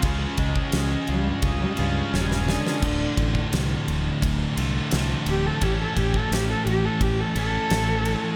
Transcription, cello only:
1.10 G3
1.27 G2
1.61 G3
1.78 G2
2.13 G3
2.30 G2
2.48 D3
5.29 G4
5.46 A4
5.63 G4
5.82 A4
5.98 G4
6.16 A4
6.32 G4
6.51 A4
6.67 G4
6.85 A4
7.02 G4
7.20 A4
7.38 A4

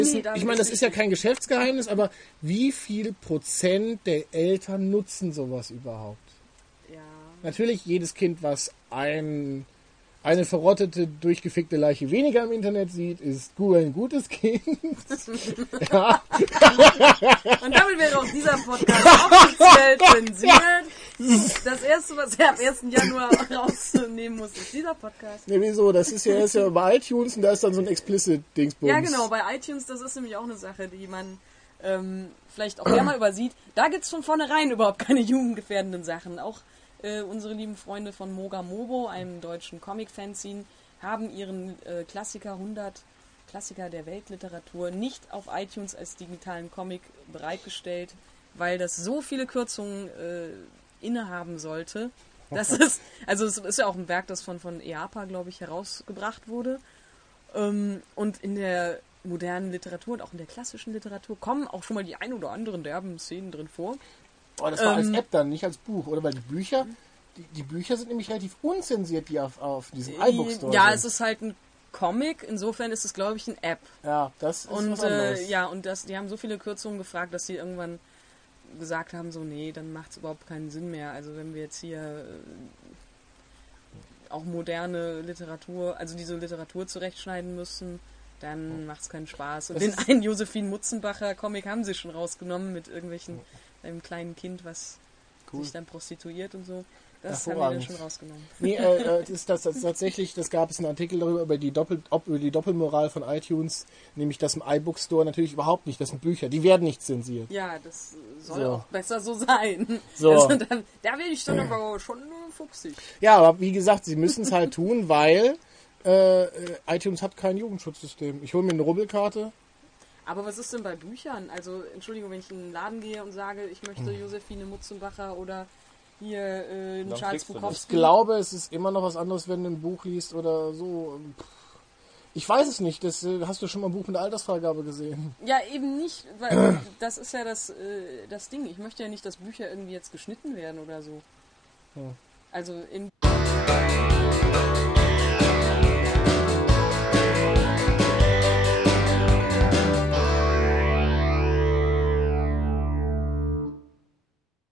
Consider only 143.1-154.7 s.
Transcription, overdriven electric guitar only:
143.23 D3 D4 F#4 A4
144.96 D3 D4 F#4 A4
146.68 A2 A3 C#4 E4 A4
148.19 G3 B3 D4 B4
150.14 D3 A3 D4
150.18 F#4

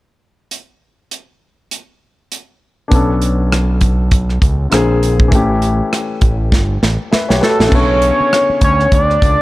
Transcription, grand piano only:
2.88 B3 D4
2.93 C#4 A4
4.70 D3 A#3 C4 G#4
5.28 E3 A3
5.33 C#4 G4
7.11 B4 E5
7.29 G4 C#5
7.41 F#4 B4
7.58 E4 A4
7.67 D3 B3
7.72 C#3 A4

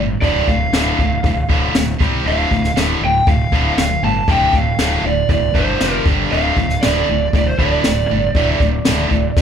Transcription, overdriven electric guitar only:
Already playing: D2 A2
0.21 D2 A2 D3
0.49 D2 A2
0.73 D2 A2 D3
0.99 D2 A2
1.23 D2 A2
1.49 D2 A2 D3
1.75 D2 A2
2.01 C3 G3 C4
2.27 D2 A2 D3
2.51 D2 A2
2.76 D2 A2 D3
3.03 D2 A2
3.27 D2 A2
3.53 D2 A2 D3
3.77 D2 A2
4.03 D2 A2
4.28 D2 A2 D3
4.54 D2 A2
4.79 D2 A2 D3
5.05 D2 A2
5.30 D2 A2
5.55 D2 A2 D3
5.81 F2 C3 F3
6.06 G2 D3 G3
6.32 D2 A2 D3
6.58 D2 A2
6.83 D2 A2 D3
7.09 D2 A2
7.33 D2 A2
7.59 D2 A2 D3
7.85 D2 A2
8.10 D2 A2
8.35 D2 A2 D3
8.60 D2 A2
8.85 D2 A2 D3
9.11 D2 A2
9.37 D2 A2

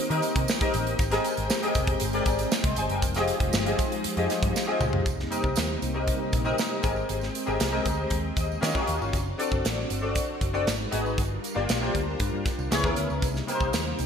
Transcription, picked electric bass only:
0.10 D#3
0.36 C3
0.75 A1
0.99 G#1
1.38 G#1
1.75 F1
2.01 G1
2.26 G#1
2.64 C2
2.78 G1
2.90 F#1
3.03 F1
3.41 F1
3.53 G1
4.05 muted picked electric bass stroke
4.17 F2
4.43 G2
4.80 C#2
5.06 C2
5.44 C2
5.57 D#2
5.83 C2
6.33 A#1
6.84 G#1
7.10 G#1
7.48 G#1
7.60 C2
7.85 D2
8.11 D#2
8.37 D#2
8.63 D#3
8.88 D#2
9.01 G1
9.14 F#1
9.52 F#1
9.65 A1
9.90 G1
10.41 F#1
10.67 G#1
10.93 G#1
11.18 G1
11.56 G1
11.69 A#1
11.95 D2
12.20 G2
12.34 G2
12.59 C2
12.71 C#2
12.84 D#2
12.97 D2
13.10 C#2
13.22 C2
13.61 C2
13.74 D#2
13.99 C2

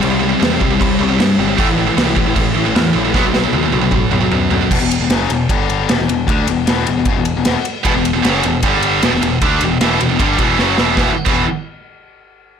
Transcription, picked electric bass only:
0.04 C2
0.42 E2
0.61 C2
0.81 C2
1.01 C2
1.19 G2
1.39 G1
1.59 A1
1.97 C2
2.17 A1
2.36 A1
2.55 A1
2.75 E2
2.95 A#1
3.15 B1
3.54 D#2
3.73 B1
3.92 B1
4.12 B1
4.32 F#2
4.52 F#2
4.71 E1
4.81 E1
5.00 E1
5.10 F#1
5.30 E1
5.50 G1
5.90 E1
5.99 E1
6.10 E1
6.28 D2
6.48 E1
6.69 E1
6.89 E1
6.98 E1
7.06 F#1
7.17 E1
7.36 E1
7.47 E1
7.85 E1
7.95 E1
8.15 E1
8.25 F#1
8.44 E1
8.63 G1
9.03 E1
9.13 E1
9.22 E1
9.42 D2
9.61 E1
9.81 E1
10.01 E1
10.10 E1
10.20 G1
10.39 E1
10.58 F#1
10.79 E1
10.97 E1
11.27 E1

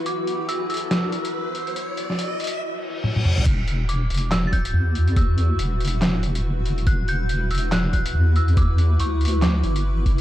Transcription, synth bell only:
0.06 D6
0.49 E6
0.70 E6
3.89 D6
4.32 E6
4.47 A6
4.53 G6
5.17 E6
6.87 F#6
7.09 G6
7.51 E6
7.72 F#6
7.93 F#6
8.36 E6
8.57 D6
9.00 C#6
9.43 D6

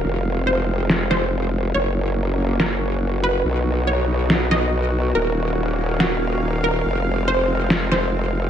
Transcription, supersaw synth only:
Already playing: F5
0.04 G#3 C4
1.75 A#3 C#4 F#4
3.45 B3 D#4
5.15 D#3 A#3 C#4 F5
6.85 G#3 C4

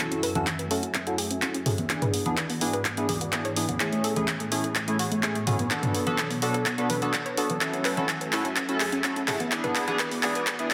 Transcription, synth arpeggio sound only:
0.11 C#4
0.23 B4
0.35 C#4
0.47 C#4
0.59 C#4
0.71 A4
0.83 C#4
0.95 C#4
1.07 C#4
1.18 G#4
1.31 C#4
1.42 C#4
1.54 C#4
1.66 G#4
1.78 B3
1.90 B3
2.02 B4
2.14 B3
2.26 B3
2.38 B4
2.50 B3
2.61 B3
2.73 B4
2.85 B3
2.97 B3
3.09 G#4
3.21 B3
3.33 B3
3.45 C#5
3.56 B3
3.69 B3
3.80 G#4
3.93 A3
4.04 A4
4.16 A3
4.28 A3
4.40 A3
4.52 G#4
4.64 A3
4.76 A3
4.88 A3
4.99 F#4
5.12 A3
5.23 A3
5.35 A3
5.47 F#4
5.59 B3
5.71 B3
5.83 A4
5.94 B3
6.07 B3
6.18 A4
6.31 B3
6.42 B3
6.54 A4
6.66 B3
6.78 B3
6.90 B4
7.02 B3
7.14 B3
7.26 C#5
7.37 B3
7.50 B3
7.61 A4
7.73 C#4
7.85 B4
7.97 C#4
8.09 C#4
8.21 C#4
8.33 A4
8.45 C#4
8.56 C#4
8.69 C#4
8.80 G#4
8.92 C#4
9.04 C#4
9.16 C#4
9.28 G#4
9.40 B3
9.52 B3
9.64 B4
9.75 B3
9.88 B3
9.99 B4
10.11 B3
10.23 B3
10.35 B4
10.47 B3
10.59 B3

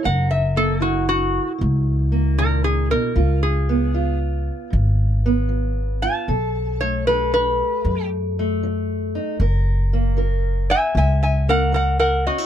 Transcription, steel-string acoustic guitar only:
0.03 F#2 A#4
0.56 A#3
0.80 F#3 E4
1.58 C#3
2.12 A#3
2.38 A#2
2.90 B2
3.16 C#3 F4
3.69 B3
3.94 F3 F4
4.70 G#2
5.26 B3
5.49 F3
6.03 F4
6.28 B2 A4
6.82 A3
7.08 F#3 A4
7.86 F#2
8.39 A3
8.63 F#3
9.15 D#4
9.41 F#2 A#4
9.93 A#3
10.17 F#3 A#4
10.95 C#3
11.48 A#3
11.72 F#3
12.28 C#4
12.38 E4

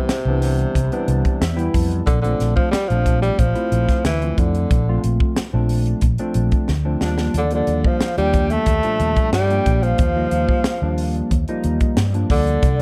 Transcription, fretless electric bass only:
0.09 muted fretless electric bass stroke
0.25 C2
0.75 C2
1.08 C2
1.41 E2
1.74 F2
2.07 A#1
2.40 A#1
2.73 muted fretless electric bass stroke
2.90 A#1
3.39 A#1
3.72 A#1
4.04 D2
4.38 F2
4.71 A#1
5.04 A#1
5.37 muted fretless electric bass stroke
5.53 A#1
6.02 A#1
6.35 A#1
6.68 D2
7.01 D#2
7.34 D#2
7.67 D#2
8.01 muted fretless electric bass stroke
8.17 D#2
8.66 D#2
9.00 D#2
9.32 G2
9.66 A#1
9.99 D#2
10.31 D#2
10.65 muted fretless electric bass stroke
10.82 D#2
11.31 D#2
11.64 D#2
11.97 G2
12.30 D2
12.63 C2

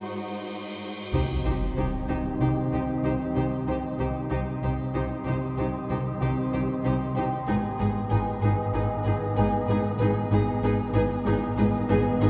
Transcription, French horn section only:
1.13 D#3 C4
4.30 D#3 C4
7.48 D#3 B3
10.61 D#3 B3

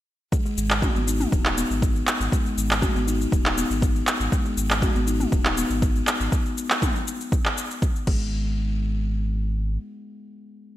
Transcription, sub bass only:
0.57 G#1
0.95 G#1
1.32 D#1
1.70 G#1
2.20 G#1
2.57 G#1
2.95 G#1
3.32 D#1
3.70 G#1
4.20 G#1
4.57 G#1
4.95 G#1
5.32 D#1
5.70 G#1
6.20 G#1
8.07 G#1

